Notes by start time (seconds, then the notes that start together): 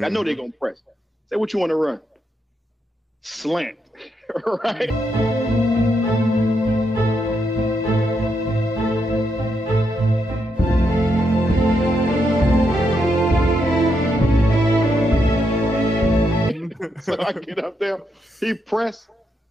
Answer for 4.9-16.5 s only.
Already playing: D4 C5 E5
5.15 A1 A2 C4 A4
5.45 A1 A2 A#3 E4
5.75 A1 A2 C4
6.05 A1 A2 A3 A4
6.35 A1 A2 E4
6.66 A1 A2 C4
6.96 A1 A2 E4 A4 C5 E5
7.26 A1 A2 E4
7.57 A1 A2 C4
7.86 A1 A2 A4
8.17 A1 A2 E4
8.47 A1 A2 C4
8.77 A1 A2 A4
9.08 A1 A2 E4
9.38 A1 A2 C4
9.68 A1 A2 A4
9.98 A1 A2 E4
10.29 A1 A2 C4
10.58 F1 F2 F3 A3 C4 F4 A4 C5 A5, taiko
10.87 A4 F5
11.19 F4 C5 A5
11.49 A3 C4 A4 F5, taiko
11.79 F4 C5 A5
12.09 A#3 D4 A4 F5
12.40 A3 C4 F4 C5 A5, taiko
12.70 E3 G4 A4 F5
13.00 D4 F4 C5 A5
13.31 A4 F5, taiko
13.61 F3 C4 E4 C5 A5
13.90 A#3 D4 A4 F5
14.21 A1 E3 A3 C#4 E4 A4 C#5 E5 A5, taiko
14.51 E4 A4 E5
14.55 C#4
14.80 A#3 D4 E4 C#5 A5
15.12 A3 C#4 A4 E5, taiko
15.41 E4 C#5
15.45 A5
15.70 A3 C#4 A4 E5
15.74 E5
16.00 E3 A3 E4 C#5, taiko
16.05 A5
16.31 A4 E5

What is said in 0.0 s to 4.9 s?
I know they're mm-hmm. gonna press. Say what you want to run. Slant. right?